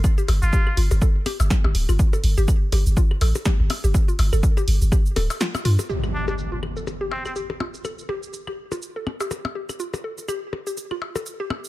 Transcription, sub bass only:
X:1
M:4/4
L:1/16
Q:"Swing 16ths" 1/4=123
K:Cmix
V:1 name="Sub bass" clef=bass
z2 G,,, G,,, z2 G,,, G,,, z3 G,,, z G,,, D,,, G,,, | z2 G,,, G,,, z2 G,,, G,,, z2 A,,, z2 G,,, z G,,, | z2 G,,, G,,, z2 G,,, G,,, z2 D,,, z3 G,, z | z16 |
z16 | z16 |]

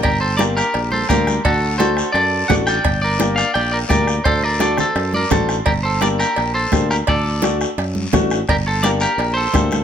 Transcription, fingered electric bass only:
X:1
M:4/4
L:1/8
Q:1/4=171
K:Gm
V:1 name="Fingered electric bass" clef=bass
G,,,4 B,,,2 D,,2 | D,,4 ^F,,2 A,,,2 | G,,,4 B,,,2 D,,2 | D,,4 ^F,,2 A,,,2 |
G,,,4 B,,,2 D,,2 | D,,4 ^F,,2 A,,,2 | G,,,4 B,,,2 D,,2 |]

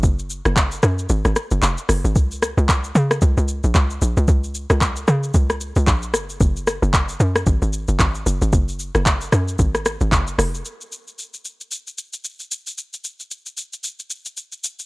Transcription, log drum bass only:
X:1
M:4/4
L:1/16
Q:"Swing 16ths" 1/4=113
K:Gblyd
V:1 name="Log drum bass" clef=bass
G,,,3 G,,,3 G,,2 A,,, A,,, z G,,, F,,, z G,,, A,,, | D,,3 D,,3 D,2 D,, D,,2 B,,, D,,2 B,,, D,, | D,,3 D,,3 D,2 D,,3 D,, B,,,2 G,,,2 | G,,,3 G,,,3 G,,2 A,,, A,,,2 G,,, A,,,2 G,,, A,,, |
G,,,3 G,,,3 G,,2 A,,,3 A,,, G,,,2 F,,,2 | z16 | z16 |]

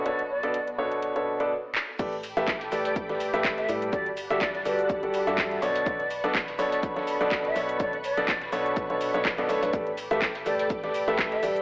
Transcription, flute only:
X:1
M:4/4
L:1/16
Q:"Swing 16ths" 1/4=124
K:Bm
V:1 name="Flute"
d z d3 z8 z3 | z6 d d z4 z e z2 | d z3 d d B z6 z d2- | d4 z2 d d z4 z e z2 |
d z d3 z8 z3 | z6 d d z4 z e z2 |]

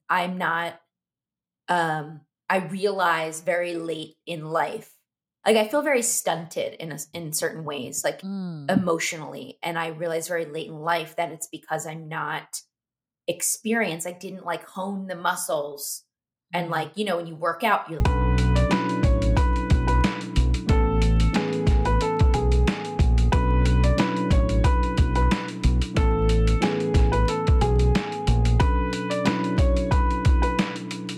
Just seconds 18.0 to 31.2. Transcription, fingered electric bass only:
X:1
M:4/4
L:1/16
Q:"Swing 16ths" 1/4=91
K:Bdor
V:1 name="Fingered electric bass" clef=bass
B,,,4 z2 A,,,2 z2 B,,,2 z2 B,,, z | A,,,4 z2 A,,,2 z2 B,,,2 z2 ^A,,,2 | B,,,4 z2 A,,,2 z2 B,,,2 z2 B,,, z | A,,,4 z2 A,,,2 z2 B,,,2 z2 ^A,,,2 |
z16 |]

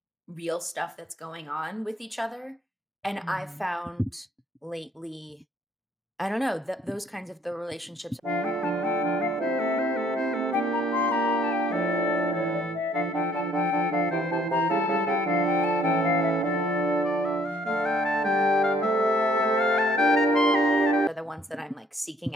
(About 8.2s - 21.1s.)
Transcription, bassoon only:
X:1
M:6/8
L:1/8
Q:3/8=103
K:Dm
V:1 name="Bassoon" clef=bass
D,6 | C,6 | B,,6 | A,,4- A,, z |
D, D, D, D, D, D, | C, C, C, ^C, C, C, | D,3 A,,3 | D,4- D, z |
D,6 | C,6 | B,,6 |]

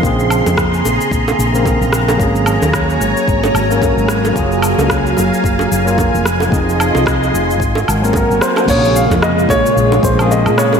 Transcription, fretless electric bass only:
X:1
M:4/4
L:1/16
Q:"Swing 16ths" 1/4=111
K:Bbm
V:1 name="Fretless electric bass" clef=bass
B,,,3 F,,3 B,,, z B,,,2 B,,,3 B,,,3 | A,,,3 E,,3 A,,, z A,,,2 A,,,3 A,,,3 | G,,,3 D,,3 G,,, z G,,,2 G,,,3 F,,,3 | F,,,3 C,,3 F,,,2 A,,,2 A,,,3 A,,, z2 |
B,,,3 F,,3 B,,, z B,,,2 B,,,3 B,,3 |]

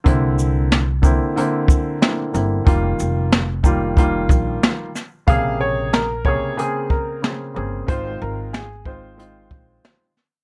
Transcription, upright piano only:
X:1
M:4/4
L:1/16
Q:"Swing 16ths" 1/4=92
K:Bbdor
V:1 name="Upright piano"
z16 | z16 | f2 d2 B2 d2 A2 B2 z4 | c2 B2 A2 c6- c z3 |]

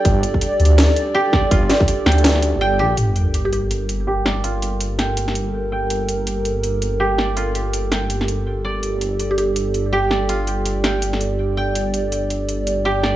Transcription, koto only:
X:1
M:4/4
L:1/8
Q:"Swing 16ths" 1/4=164
K:Gm
V:1 name="Koto"
z6 G d | F z2 g3 g G | z6 G d | F z2 g4 g |
z6 G d | F z2 g4 d | z6 G d | F z2 g4 g |
z6 G d |]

